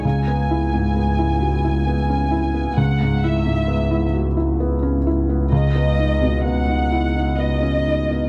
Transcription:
<<
  \new Staff \with { instrumentName = "Violin section" } { \time 3/4 \key cis \minor \tempo 4 = 65 gis''2. | fis''8 e''4 r4. | dis''4 fis''4 dis''4 | }
  \new Staff \with { instrumentName = "Felt piano" } { \time 3/4 \key cis \minor cis,16 b16 e'16 gis,16 b16 e'16 fis'16 e'16 b16 cis'16 e'16 b16 | cis,16 gis,16 e'16 gis,16 b16 e'16 fis'16 e'16 b16 cis'16 e'16 b16 | cis,16 b16 dis'16 b,16 b16 dis'16 e'16 dis'16 b16 cis'16 dis'16 b16 | }
  \new Staff \with { instrumentName = "Double bass" } { \clef bass \time 3/4 \key cis \minor cis,2. | cis,2.~ | cis,2. | }
>>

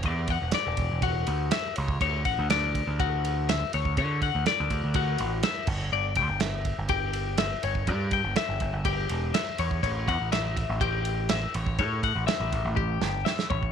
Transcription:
<<
  \new Staff \with { instrumentName = "Clean electric guitar" } { \time 4/4 \key d \major \tempo 4 = 123 d''8 fis''8 d''4 fis'4 e''8 cis''8 | cis''8 fis''8 d''4 fis'4 e''8 cis''8 | cis''8 fis''8 d''4 fis'4 e''8 cis''8 | d''8 g''8 e''4 g'4 e''8 cis''8 |
d''8 g''8 e''4 g'4 e''8 cis''8 | cis''8 fis''8 e''4 g'4 e''8 cis''8 | cis''8 fis''8 e''4 g'4 e''8 cis''8 | }
  \new Staff \with { instrumentName = "Picked electric bass" } { \clef bass \time 4/4 \key d \major e,8. e,,16 r16 e,,16 e,,16 e,,8. d,8 r8 cis,8 | d,8 a,,16 d,4 d,4.~ d,16 d,8 | d8. d,16 r16 d,16 d,16 d,8. a,,8 r8 g,,8 | g,,8 d,16 g,,4 g,,4.~ g,,16 g,,8 |
g,8. g,,16 r16 g,,16 g,,16 g,,8. e,,8 r8 e,8 | a,,8 e,16 a,,4 a,,4.~ a,,16 a,,8 | a,8. a,,16 r16 a,,16 a,,16 a,,8. g,,8 r8 a,,8 | }
  \new DrumStaff \with { instrumentName = "Drums" } \drummode { \time 4/4 <bd cymr>8 <bd cymr>8 <cymr sn>8 <bd cymr>8 <bd cymr>8 cymr8 <cymr sn>8 cymr16 bd16 | <bd cymr>8 <bd cymr>8 <cymr sn>8 <bd cymr>8 <bd cymr>8 cymr8 <cymr sn>8 cymr16 bd16 | <bd cymr>8 <bd cymr>8 <cymr sn>8 <bd cymr>8 <bd cymr>8 cymr8 <cymr sn>8 <cymc bd>8 | r8 <bd cymr>8 <cymr sn>8 <bd cymr>8 <bd cymr>8 cymr8 <cymr sn>8 cymr16 bd16 |
<bd cymr>8 <bd cymr>8 <cymr sn>8 <bd cymr>8 <bd cymr>8 cymr8 <cymr sn>8 cymr16 bd16 | <bd cymr>8 <bd cymr>8 <cymr sn>8 <bd cymr>8 <bd cymr>8 cymr8 <cymr sn>8 cymr16 bd16 | <bd cymr>8 <bd cymr>8 <cymr sn>8 <bd cymr>8 bd8 sn8 sn16 sn16 bd16 bd16 | }
>>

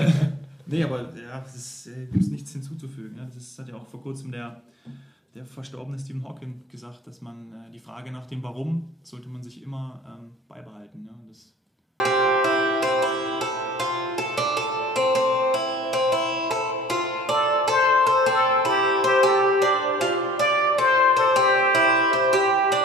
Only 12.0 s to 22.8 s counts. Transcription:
<<
  \new Staff \with { instrumentName = "Muted trumpet" } { \time 4/4 \key d \minor \tempo 4 = 155 g'2.~ g'8 r8 | r1 | r1 | r4. a'4 c''4 a'8 |
a'4 g'4 g'8 a'8 g'8. r16 | r4. d''4 c''4 a'8 | g'2. r4 | }
  \new Staff \with { instrumentName = "Cuban tres" } { \time 4/4 \key d \minor c'4 e'4 c'8 e'4 a'8~ | a'8 f'4 a'8 d'8 a'4 c'8 | c'4 e'4 c'8 e'4 a'8 | r8 f'4 d''4 a'4 c''8 |
c'4 e'4 c''8 g'4 d'8~ | d'8 f'4 d''4 a'4 c''8 | c'4 e'4 c''8 g'4 d'8 | }
>>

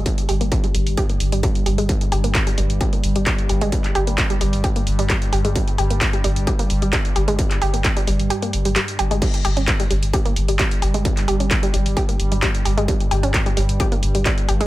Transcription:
<<
  \new Staff \with { instrumentName = "Synth arpeggio sound" } { \clef bass \time 4/4 \key g \minor \tempo 4 = 131 g16 r16 g'16 bes16 r16 g16 g16 r16 g'16 bes16 r16 g16 g16 r16 g'16 aes16 | g16 r16 g'16 bes16 r16 g16 g16 r16 g'16 bes16 r16 g16 g16 r16 g'16 aes16 | g16 r16 g'16 bes16 r16 g16 g16 r16 g'16 bes16 r16 g16 g16 r16 g'16 aes16 | g16 r16 g'16 bes16 r16 g16 g16 r16 g'16 bes16 r16 g16 g16 r16 g'16 aes16 |
g16 r16 g'16 bes16 r16 g16 g16 r16 g'16 bes16 r16 g16 g16 r16 g'16 aes16 | g16 r16 g'16 cis'16 r16 g16 g16 r16 g'16 bes16 r16 g16 g16 r16 g'16 aes16 | g16 r16 g'16 cis'16 r16 g16 g16 r16 g'16 bes16 r16 g16 g16 r16 g'16 aes16 | g16 r16 g'16 cis'16 r16 g16 g16 r16 g'16 bes16 r16 g16 g16 r16 g'16 aes16 | }
  \new Staff \with { instrumentName = "Synth drone" } { \clef bass \time 4/4 \key g \minor <g, g>1~ | <g, g>1~ | <g, g>1~ | <g, g>1~ |
<g, g>1 | <g, g>1~ | <g, g>1~ | <g, g>1 | }
  \new Staff \with { instrumentName = "Sub bass" } { \clef bass \time 4/4 \key g \minor r8 g,,16 g,,16 r8 g,,16 g,,16 r8 g,,16 g,,16 r8 g,,16 g,,16 | r8 g,,16 g,,16 r8 g,,16 g,,16 r8 g,,16 g,,16 r8 g,,16 g,,16 | r8 g,,16 g,,16 r8 g,,16 g,,16 r8 g,,16 g,,16 r8 g,,16 g,,16 | r8 g,,16 g,,16 r8 g,,16 g,,16 r8 g,,16 g,,16 r8 g,,16 g,,16 |
r8 g,,16 g,,16 r8 g,,16 g,,16 r8 g,,16 g,,16 r8 g,,16 g,,16 | r8 g,,16 g,,16 r8 g,,16 g,,16 r8 g,,16 g,,16 r8 g,,16 g,,16 | r8 g,,16 g,,16 r8 g,,16 g,,16 r8 g,,16 g,,16 r8 g,,16 g,,16 | r8 g,,16 g,,16 r8 g,,16 g,,16 r8 g,,16 g,,16 r8 g,,16 g,,16 | }
  \new DrumStaff \with { instrumentName = "Drums" } \drummode { \time 4/4 <hh bd>16 hh16 hho16 hh16 <hh bd>16 hh16 hho16 hho16 <hh bd>16 hh16 hho16 hh16 <hh bd>16 hh16 hho16 hh16 | <hh bd>16 hh16 hho16 hh16 <hc hh bd>16 hh16 hho16 hh16 <hh bd>16 hh16 hho16 hh16 <hc hh bd>16 hh16 hho16 hh16 | <hh bd>16 <hc hh>16 hho16 hh16 <hc hh bd>16 hh16 hho16 hho16 <hh bd>16 hh16 hho16 hh16 <hc hh bd>16 hh16 hho16 hh16 | <hh bd>16 hh16 hho16 hh16 <hc hh bd>16 hh16 hho16 hh16 <hh bd>16 hh16 hho16 hh16 <hc hh bd>16 hh16 hho16 hh16 |
<hh bd>16 <hc hh>16 hho16 hh16 <hc hh bd>16 hh16 hho16 hho16 hh16 hh16 hho16 hh16 <hc hh>16 hh16 hho16 hh16 | <cymc hh bd>16 hh16 hho16 hh16 <hc hh bd>16 hh16 hho16 hh16 <hh bd>16 hh16 hho16 hh16 <hc hh bd>16 hh16 hho16 hh16 | <hh bd>16 <hc hh>16 hho16 hh16 <hc hh bd>16 hh16 hho16 hho16 <hh bd>16 hh16 hho16 hh16 <hc hh bd>16 hh16 hho16 hh16 | <hh bd>16 hh16 hho16 hh16 <hc hh bd>16 hh16 hho16 hh16 <hh bd>16 hh16 hho16 hh16 <hc hh bd>16 hh16 hho16 hh16 | }
>>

